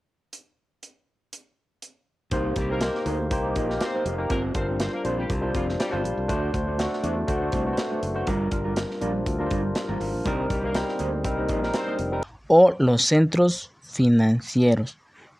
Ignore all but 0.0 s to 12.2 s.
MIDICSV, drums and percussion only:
0, 0, Header, 1, 2, 480
1, 0, Start_track
1, 0, Key_signature, -3, "minor"
1, 0, Tempo, 495950
1, 328, Time_signature, 4, 2, 24, 8
1, 11839, End_track
2, 0, Start_track
2, 0, Title_t, "Drums"
2, 318, Note_on_c, 9, 42, 54
2, 415, Note_off_c, 9, 42, 0
2, 801, Note_on_c, 9, 42, 53
2, 898, Note_off_c, 9, 42, 0
2, 1286, Note_on_c, 9, 42, 59
2, 1383, Note_off_c, 9, 42, 0
2, 1765, Note_on_c, 9, 42, 52
2, 1861, Note_off_c, 9, 42, 0
2, 2238, Note_on_c, 9, 42, 71
2, 2241, Note_on_c, 9, 36, 95
2, 2335, Note_off_c, 9, 42, 0
2, 2338, Note_off_c, 9, 36, 0
2, 2475, Note_on_c, 9, 42, 73
2, 2480, Note_on_c, 9, 36, 86
2, 2572, Note_off_c, 9, 42, 0
2, 2576, Note_off_c, 9, 36, 0
2, 2716, Note_on_c, 9, 42, 93
2, 2722, Note_on_c, 9, 38, 100
2, 2813, Note_off_c, 9, 42, 0
2, 2819, Note_off_c, 9, 38, 0
2, 2857, Note_on_c, 9, 38, 32
2, 2954, Note_off_c, 9, 38, 0
2, 2960, Note_on_c, 9, 42, 74
2, 3057, Note_off_c, 9, 42, 0
2, 3202, Note_on_c, 9, 42, 76
2, 3203, Note_on_c, 9, 36, 92
2, 3299, Note_off_c, 9, 42, 0
2, 3300, Note_off_c, 9, 36, 0
2, 3441, Note_on_c, 9, 42, 72
2, 3445, Note_on_c, 9, 36, 83
2, 3538, Note_off_c, 9, 42, 0
2, 3541, Note_off_c, 9, 36, 0
2, 3583, Note_on_c, 9, 38, 29
2, 3680, Note_off_c, 9, 38, 0
2, 3683, Note_on_c, 9, 42, 80
2, 3688, Note_on_c, 9, 38, 100
2, 3780, Note_off_c, 9, 42, 0
2, 3785, Note_off_c, 9, 38, 0
2, 3928, Note_on_c, 9, 42, 66
2, 4025, Note_off_c, 9, 42, 0
2, 4162, Note_on_c, 9, 42, 74
2, 4164, Note_on_c, 9, 36, 106
2, 4259, Note_off_c, 9, 42, 0
2, 4261, Note_off_c, 9, 36, 0
2, 4400, Note_on_c, 9, 42, 74
2, 4403, Note_on_c, 9, 36, 91
2, 4497, Note_off_c, 9, 42, 0
2, 4500, Note_off_c, 9, 36, 0
2, 4643, Note_on_c, 9, 42, 93
2, 4649, Note_on_c, 9, 38, 100
2, 4740, Note_off_c, 9, 42, 0
2, 4746, Note_off_c, 9, 38, 0
2, 4886, Note_on_c, 9, 42, 71
2, 4983, Note_off_c, 9, 42, 0
2, 5127, Note_on_c, 9, 42, 74
2, 5128, Note_on_c, 9, 36, 94
2, 5224, Note_off_c, 9, 36, 0
2, 5224, Note_off_c, 9, 42, 0
2, 5367, Note_on_c, 9, 42, 73
2, 5369, Note_on_c, 9, 36, 87
2, 5464, Note_off_c, 9, 42, 0
2, 5465, Note_off_c, 9, 36, 0
2, 5510, Note_on_c, 9, 38, 31
2, 5607, Note_off_c, 9, 38, 0
2, 5613, Note_on_c, 9, 42, 79
2, 5618, Note_on_c, 9, 38, 105
2, 5709, Note_off_c, 9, 42, 0
2, 5715, Note_off_c, 9, 38, 0
2, 5859, Note_on_c, 9, 42, 70
2, 5956, Note_off_c, 9, 42, 0
2, 6091, Note_on_c, 9, 36, 97
2, 6095, Note_on_c, 9, 42, 73
2, 6188, Note_off_c, 9, 36, 0
2, 6191, Note_off_c, 9, 42, 0
2, 6330, Note_on_c, 9, 36, 91
2, 6334, Note_on_c, 9, 42, 73
2, 6427, Note_off_c, 9, 36, 0
2, 6430, Note_off_c, 9, 42, 0
2, 6572, Note_on_c, 9, 42, 83
2, 6578, Note_on_c, 9, 38, 94
2, 6669, Note_off_c, 9, 42, 0
2, 6675, Note_off_c, 9, 38, 0
2, 6710, Note_on_c, 9, 38, 34
2, 6807, Note_off_c, 9, 38, 0
2, 6810, Note_on_c, 9, 42, 75
2, 6907, Note_off_c, 9, 42, 0
2, 7047, Note_on_c, 9, 42, 78
2, 7048, Note_on_c, 9, 36, 92
2, 7144, Note_off_c, 9, 42, 0
2, 7145, Note_off_c, 9, 36, 0
2, 7279, Note_on_c, 9, 42, 70
2, 7287, Note_on_c, 9, 36, 82
2, 7376, Note_off_c, 9, 42, 0
2, 7384, Note_off_c, 9, 36, 0
2, 7524, Note_on_c, 9, 42, 81
2, 7529, Note_on_c, 9, 38, 104
2, 7620, Note_off_c, 9, 42, 0
2, 7626, Note_off_c, 9, 38, 0
2, 7770, Note_on_c, 9, 42, 71
2, 7866, Note_off_c, 9, 42, 0
2, 8003, Note_on_c, 9, 42, 72
2, 8006, Note_on_c, 9, 36, 99
2, 8099, Note_off_c, 9, 42, 0
2, 8103, Note_off_c, 9, 36, 0
2, 8240, Note_on_c, 9, 42, 72
2, 8244, Note_on_c, 9, 36, 84
2, 8337, Note_off_c, 9, 42, 0
2, 8341, Note_off_c, 9, 36, 0
2, 8482, Note_on_c, 9, 42, 90
2, 8488, Note_on_c, 9, 38, 105
2, 8579, Note_off_c, 9, 42, 0
2, 8585, Note_off_c, 9, 38, 0
2, 8622, Note_on_c, 9, 38, 34
2, 8718, Note_off_c, 9, 38, 0
2, 8725, Note_on_c, 9, 42, 70
2, 8822, Note_off_c, 9, 42, 0
2, 8966, Note_on_c, 9, 36, 93
2, 8966, Note_on_c, 9, 42, 72
2, 9062, Note_off_c, 9, 42, 0
2, 9063, Note_off_c, 9, 36, 0
2, 9200, Note_on_c, 9, 42, 70
2, 9206, Note_on_c, 9, 36, 89
2, 9297, Note_off_c, 9, 42, 0
2, 9303, Note_off_c, 9, 36, 0
2, 9439, Note_on_c, 9, 42, 79
2, 9444, Note_on_c, 9, 38, 95
2, 9536, Note_off_c, 9, 42, 0
2, 9541, Note_off_c, 9, 38, 0
2, 9686, Note_on_c, 9, 46, 70
2, 9783, Note_off_c, 9, 46, 0
2, 9926, Note_on_c, 9, 36, 102
2, 9926, Note_on_c, 9, 42, 77
2, 10023, Note_off_c, 9, 36, 0
2, 10023, Note_off_c, 9, 42, 0
2, 10164, Note_on_c, 9, 36, 90
2, 10164, Note_on_c, 9, 42, 71
2, 10260, Note_off_c, 9, 42, 0
2, 10261, Note_off_c, 9, 36, 0
2, 10400, Note_on_c, 9, 42, 84
2, 10406, Note_on_c, 9, 38, 101
2, 10496, Note_off_c, 9, 42, 0
2, 10502, Note_off_c, 9, 38, 0
2, 10537, Note_on_c, 9, 38, 34
2, 10634, Note_off_c, 9, 38, 0
2, 10638, Note_on_c, 9, 42, 68
2, 10735, Note_off_c, 9, 42, 0
2, 10883, Note_on_c, 9, 42, 76
2, 10884, Note_on_c, 9, 36, 90
2, 10980, Note_off_c, 9, 36, 0
2, 10980, Note_off_c, 9, 42, 0
2, 11116, Note_on_c, 9, 42, 74
2, 11124, Note_on_c, 9, 36, 85
2, 11212, Note_off_c, 9, 42, 0
2, 11221, Note_off_c, 9, 36, 0
2, 11260, Note_on_c, 9, 38, 30
2, 11357, Note_off_c, 9, 38, 0
2, 11358, Note_on_c, 9, 42, 74
2, 11364, Note_on_c, 9, 38, 93
2, 11455, Note_off_c, 9, 42, 0
2, 11461, Note_off_c, 9, 38, 0
2, 11602, Note_on_c, 9, 42, 71
2, 11699, Note_off_c, 9, 42, 0
2, 11839, End_track
0, 0, End_of_file